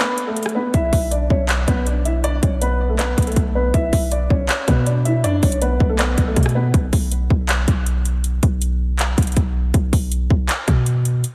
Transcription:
0.00 grand piano B3 B4
0.18 closed hi-hat
0.27 grand piano A3 A4
0.37 closed hi-hat
0.43 cross-stick, closed hi-hat
0.49 closed hi-hat
0.55 grand piano B3 B4
0.74 808-style bass B1, grand piano E4 E5, kick, closed hi-hat
0.93 808-style bass B1, kick, open hi-hat
1.11 grand piano D4 D5, closed hi-hat
1.30 808-style bass B1, grand piano C#4 C#5, kick
1.49 clap, closed hi-hat
1.68 808-style bass B1, grand piano B3 B4, kick, closed hi-hat
1.87 grand piano D4 D5, closed hi-hat
2.05 grand piano E4 E5, closed hi-hat
2.24 grand piano D4 D5, closed hi-hat
2.43 808-style bass B1, grand piano C#4 C#5, kick, closed hi-hat
2.61 grand piano B3 B4, closed hi-hat
2.90 grand piano A3 A4
2.99 grand piano B3 B4, clap, closed hi-hat
3.18 808-style bass B1, kick, closed hi-hat
3.22 closed hi-hat
3.27 grand piano A3 A4, closed hi-hat
3.32 closed hi-hat
3.36 808-style bass B1, kick, closed hi-hat
3.55 grand piano B3 B4
3.74 808-style bass B1, grand piano E4 E5, kick, closed hi-hat
3.93 808-style bass B1, kick, open hi-hat
4.12 grand piano D4 D5, closed hi-hat
4.30 808-style bass B1, grand piano C#4 C#5, kick
4.49 clap, closed hi-hat
4.68 808-style bass B2, grand piano B3 B4, kick, closed hi-hat
4.86 grand piano D4 D5, closed hi-hat
5.05 grand piano E4 E5, closed hi-hat
5.24 808-style bass F#2, grand piano D4 D5, closed hi-hat
5.43 808-style bass B1, grand piano C#4 C#5, kick, closed hi-hat, open hi-hat
5.52 closed hi-hat
5.62 grand piano B3 B4, closed hi-hat
5.80 808-style bass B1, kick
5.89 grand piano A3 A4
5.99 grand piano B3 B4, clap, closed hi-hat
6.18 808-style bass B1, kick, closed hi-hat
6.27 grand piano A3 A4
6.36 808-style bass B2, kick, closed hi-hat
6.43 cross-stick, closed hi-hat
6.49 closed hi-hat
6.55 grand piano B3 B4
6.74 808-style bass B1, kick, closed hi-hat
6.93 808-style bass B1, kick, open hi-hat
7.12 closed hi-hat
7.30 808-style bass B1, kick
7.49 clap, closed hi-hat
7.68 808-style bass B1, kick, closed hi-hat
7.86 closed hi-hat
8.05 closed hi-hat
8.24 closed hi-hat
8.43 808-style bass B1, kick, closed hi-hat
8.62 closed hi-hat
8.99 clap, closed hi-hat
9.18 808-style bass B1, kick, closed hi-hat
9.22 closed hi-hat
9.27 closed hi-hat
9.32 closed hi-hat
9.37 808-style bass B1, kick, closed hi-hat
9.74 808-style bass B1, kick, closed hi-hat
9.93 808-style bass B1, kick, open hi-hat
10.12 closed hi-hat
10.30 808-style bass B1, kick
10.49 clap, closed hi-hat
10.68 808-style bass B2, kick, closed hi-hat
10.86 closed hi-hat
11.05 closed hi-hat
11.24 closed hi-hat

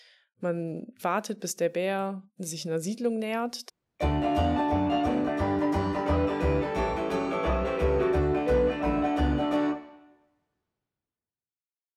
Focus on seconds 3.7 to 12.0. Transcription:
4.00 upright bass D2, steel-string acoustic guitar D3 A3 D4 F#4 D5, clean electric guitar D3 A3 D5, upright piano D5 F#5 A5
4.22 clean electric guitar D3 A3 F5, steel-string acoustic guitar D4 F#4 D5, upright piano D5 F#5 A5
4.35 upright bass E2, steel-string acoustic guitar D3 A3 D4 F#4 D5, clean electric guitar D3 B3, upright piano D5 F#5 A5
4.56 clean electric guitar D3 A3 A5, steel-string acoustic guitar D4 F#4 D5, upright piano D5 F#5 A5, muted upright bass stroke
4.68 upright bass F#2, clean electric guitar D3 A3, steel-string acoustic guitar A3 D4 F#4 D5, upright piano D5 F#5 A5
4.90 clean electric guitar D3 A3 F5, steel-string acoustic guitar D4 F#4 D5, upright piano D5 F#5 A5, muted upright bass stroke
5.03 upright bass A2, steel-string acoustic guitar D3 A3 D4 F#4 D5, clean electric guitar D3 B3 D5, upright piano D5 F#5 A5
5.25 clean electric guitar D3 A3, steel-string acoustic guitar D4 F#4 D5, upright piano D5 F#5 A5, muted upright bass stroke
5.37 clean electric guitar G2 D3, upright bass G2, steel-string acoustic guitar G3 D4 G4 B4, upright piano D5 G5 B5
5.59 clean electric guitar G2 D3, steel-string acoustic guitar D4 G4 B4, upright piano D5 G5 B5, muted upright bass stroke
5.72 upright bass F#2, clean electric guitar G2 E3, steel-string acoustic guitar G3 D4 G4 B4, upright piano D5 G5 B5
5.93 clean electric guitar G2 D3, steel-string acoustic guitar D4 G4 B4, upright piano D5 G5 B5, muted upright bass stroke
6.06 upright bass E2, clean electric guitar G2 D3 B4 E5, steel-string acoustic guitar G3 D4 G4 B4, upright piano D5 G5 B5
6.27 clean electric guitar G2 D3 A4 D5, steel-string acoustic guitar D4 G4 B4, upright piano D5 G5 B5
6.40 upright bass D2, clean electric guitar G2 E3 G4 B4, steel-string acoustic guitar G3 D4 G4 B4, upright piano D5 G5 B5
6.61 clean electric guitar G2 D3 A4, steel-string acoustic guitar D4 G4 B4, upright piano D5 G5 B5
6.75 upright bass A1, steel-string acoustic guitar A2 E3 G3 C#4 G4 A4, clean electric guitar A2 E3, upright piano C#5 E5 A5
6.96 clean electric guitar A2 E3, steel-string acoustic guitar G3 C#4 G4 A4, upright piano C#5 E5 A5
7.09 upright bass G1, clean electric guitar A2 F#3, steel-string acoustic guitar A2 E3 G3 C#4 G4 A4, upright piano C#5 E5 A5
7.30 clean electric guitar A2 E3, steel-string acoustic guitar G3 C#4 G4 A4, upright piano C#5 E5 A5, muted upright bass stroke
7.43 upright bass B1, clean electric guitar A2 E3 C5 E5, steel-string acoustic guitar G3 C#4 G4 A4, upright piano C#5 E5 A5
7.64 clean electric guitar A2 E3 G4 C5, steel-string acoustic guitar G3 C#4 G4 A4, upright piano C#5 E5 G5
7.77 upright bass C#2, clean electric guitar A2 F#3 G4 B4, steel-string acoustic guitar A2 E3 G3 C#4 G4 A4, upright piano C#5 E5 A5
7.99 clean electric guitar A2 E3 F#4, steel-string acoustic guitar G3 C#4 G4 A4, upright piano C#5 E5 A5
8.12 upright bass D2, steel-string acoustic guitar D3 A3 D4 F#4 A4, clean electric guitar D3 A3, upright piano D5 F#5 A5
8.34 clean electric guitar D3 A3, steel-string acoustic guitar D4 F#4 A4, upright piano D5 F#5 A5, muted upright bass stroke
8.46 upright bass B1, steel-string acoustic guitar D3 A3 D4 F#4 A4, clean electric guitar D3 B3 B4, upright piano D5 F#5 A5
8.67 clean electric guitar D3 A3 D5, steel-string acoustic guitar F#4 A4, upright piano D5 F#5 A5
8.72 steel-string acoustic guitar D4
8.81 upright bass A1, clean electric guitar D3 A3 E5, steel-string acoustic guitar A3 D4 F#4 A4, upright piano D5 F#5 B5
9.02 clean electric guitar D3 A3 F#5, steel-string acoustic guitar D4 F#4 A4, upright piano D5 F#5 A5, muted upright bass stroke
9.16 upright bass C#2, steel-string acoustic guitar D3 A3 D4 F#4 A4, clean electric guitar D3 B3 D5, upright piano D5 F#5 A5
9.37 clean electric guitar D3 A3, steel-string acoustic guitar D4 F#4 A4, upright piano D5 F#5 A5
9.51 upright bass D2, steel-string acoustic guitar D3 A3 D4 F#4 A4, clean electric guitar D3 A3 D4 F#4 D5, upright piano D5 F#5 A5

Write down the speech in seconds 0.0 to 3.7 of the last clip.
Man wartet, bis der Bär sich einer Siedlung nähert.